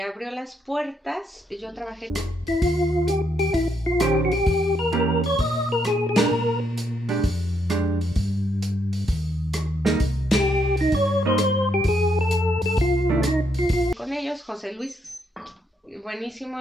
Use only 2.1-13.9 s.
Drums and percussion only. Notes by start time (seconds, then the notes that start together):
2.15 cross-stick, closed hi-hat
2.47 open hi-hat
2.62 kick, open hi-hat
3.08 closed hi-hat
3.39 open hi-hat
3.54 kick, open hi-hat
4.00 cross-stick, closed hi-hat
4.32 open hi-hat
4.46 kick, open hi-hat
4.93 closed hi-hat
5.24 open hi-hat
5.39 kick, open hi-hat
5.85 cross-stick, closed hi-hat
6.16 snare, ride
6.77 closed hi-hat
7.09 open hi-hat
7.24 kick, open hi-hat
7.70 cross-stick, closed hi-hat
8.01 open hi-hat
8.16 kick, open hi-hat
8.62 closed hi-hat
8.93 open hi-hat
9.08 kick, open hi-hat
9.53 cross-stick, closed hi-hat
9.86 snare
10.00 kick, open hi-hat
10.31 snare, ride
10.77 open hi-hat
10.92 kick, open hi-hat
11.38 cross-stick, closed hi-hat
11.84 kick, open hi-hat
12.31 closed hi-hat
12.62 open hi-hat
12.77 kick, open hi-hat
13.23 cross-stick, closed hi-hat
13.54 open hi-hat
13.69 kick, open hi-hat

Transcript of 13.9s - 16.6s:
con ellos. José Luis, buenísimo